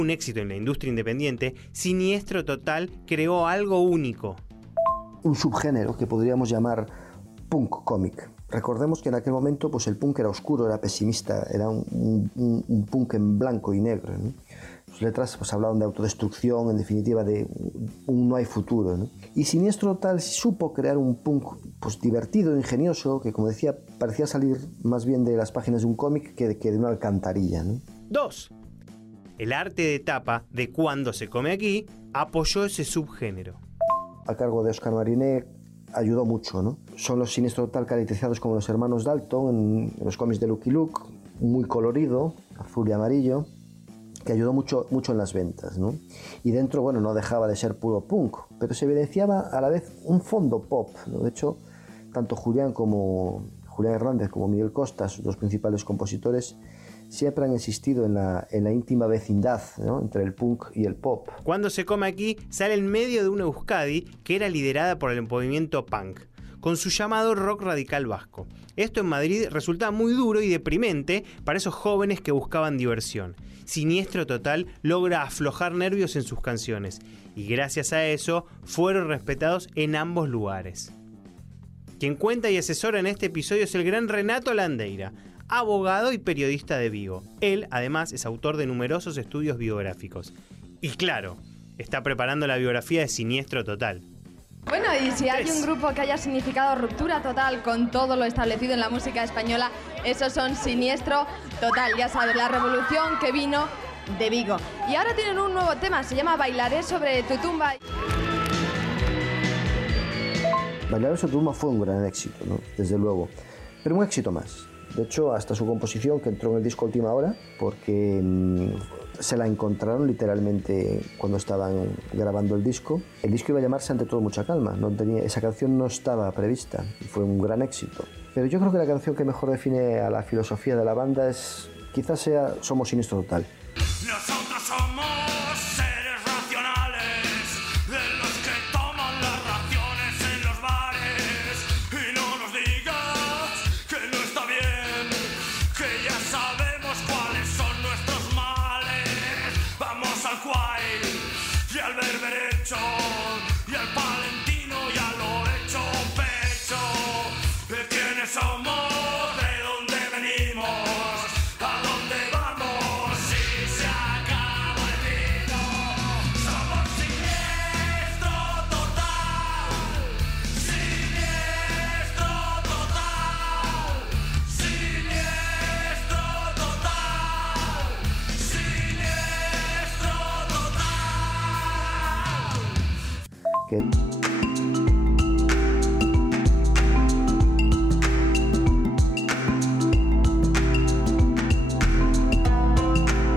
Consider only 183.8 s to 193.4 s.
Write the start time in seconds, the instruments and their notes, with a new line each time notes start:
Already playing: analog synth pad C3 A3 E4 G4
183.80 marimba A3, muted conga, high conga
183.93 kick, shaker
184.12 shaker
184.24 clap, shaker
184.42 marimba C4, high conga, claves
184.56 shaker
184.74 marimba E4, shaker
184.87 fm bass A1, marimba A3, kick, shaker
185.06 marimba A3, muted conga
185.19 marimba E4, kick, muted conga, claves, shaker
185.38 high conga, shaker
185.50 marimba G4, clap, shaker
185.82 shaker
186.01 marimba E4, muted conga, high conga, claves, shaker
186.14 marimba B3, kick, shaker
186.32 marimba A3, clap, muted conga
186.46 fm bass A1, kick, shaker
186.65 shaker
186.77 clap, claves, shaker
186.96 marimba C4
187.09 fm bass E1, shaker
187.28 marimba E4, muted conga, high conga, shaker
187.40 fm bass A1, marimba A3, kick, shaker
187.59 marimba A3, claves
187.72 marimba E4, kick, muted conga, shaker
187.90 low conga, shaker
188.03 marimba G4, clap, shaker
188.35 claves, shaker
188.53 marimba E4, muted conga, shaker
188.66 fm bass E1, marimba B3, kick, shaker
188.85 marimba A3, muted conga, high conga
188.98 kick, shaker
189.17 claves, shaker
189.30 clap, shaker
189.48 marimba C4, high conga
189.62 shaker
189.80 marimba E4, shaker
189.93 fm bass A1, marimba A3, kick, claves, shaker
190.12 marimba A3, muted conga
190.24 marimba E4, kick, muted conga, shaker
190.43 high conga, low conga, shaker
190.56 marimba G4, clap, shaker
190.74 claves
190.88 shaker
191.06 marimba E4, muted conga, high conga, shaker
191.19 marimba B3, kick, shaker
191.38 marimba A3, clap, muted conga
191.50 fm bass C2, kick, high conga, claves, shaker
191.70 shaker
191.82 fm bass E1, clap, shaker
192.01 marimba C4
192.14 shaker
192.32 fm bass E1, marimba E4, muted conga, high conga, claves, shaker
192.44 fm bass A1, marimba A3, oud B3, analog synth pad F#5, kick, shaker
192.64 marimba A3
192.76 oud C4, marimba E4, kick, muted conga, shaker
192.95 low conga, claves, shaker
193.08 marimba G4, clap, shaker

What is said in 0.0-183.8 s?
un éxito en la industria independiente, Siniestro Total creó algo único. Un subgénero que podríamos llamar punk cómic. Recordemos que en aquel momento pues el punk era oscuro, era pesimista, era un, un- un punk en blanco y negro. Sus letras pues, hablaban de autodestrucción, en definitiva de un no hay futuro. ¿no? Y Siniestro Total supo crear un punk pues, divertido, ingenioso, que como decía parecía salir más bien de las páginas de un cómic que de, que de una alcantarilla. ¿no? 2. El arte de tapa de Cuando se come aquí apoyó ese subgénero. a cargo de Oscar Mariné ayudó mucho, ¿no? Son los Siniestro Total caracterizados como los hermanos Dalton en, en los cómics de Lucky Luke, muy colorido, azul y amarillo, que ayudó mucho, mucho en las ventas, ¿no? Y dentro, bueno, no dejaba de ser puro punk, pero se evidenciaba a la vez un fondo pop. De hecho, tanto Julián como Julián Hernández como Miguel Costa, sus dos principales compositores, siempre han existido en la, en la íntima vecindad entre el punk y el pop. Cuando se come aquí sale en medio de una Euskadi que era liderada por el movimiento punk, con su llamado rock radical vasco. Esto en Madrid resultaba muy duro y deprimente para esos jóvenes que buscaban diversión. Siniestro Total logra aflojar nervios en sus canciones y gracias a eso fueron respetados en ambos lugares. Quien cuenta y asesora en este episodio es el gran Renato Landeira, abogado y periodista de Vigo. Él, además, es autor de numerosos estudios biográficos. Y claro, está preparando la biografía de Siniestro Total. Bueno, y si hay un grupo que haya significado ruptura total con todo lo establecido en la música española, esos son Siniestro Total. Ya sabes, la revolución que vino de Vigo. Y ahora tienen un nuevo tema, se llama Bailaré sobre tu tumba. Bailar sobre tumba fue un gran éxito, ¿no? desde luego, pero un éxito más. De hecho, hasta su composición, que entró en el disco última hora, porque mm, se la encontraron literalmente cuando estaban grabando el disco. El disco iba a llamarse Ante todo mucha calma, no tenía, esa canción no estaba prevista y fue un gran éxito. Pero yo creo que la canción que mejor define a la filosofía de la banda es, quizás sea Somos Siniestro Total. Que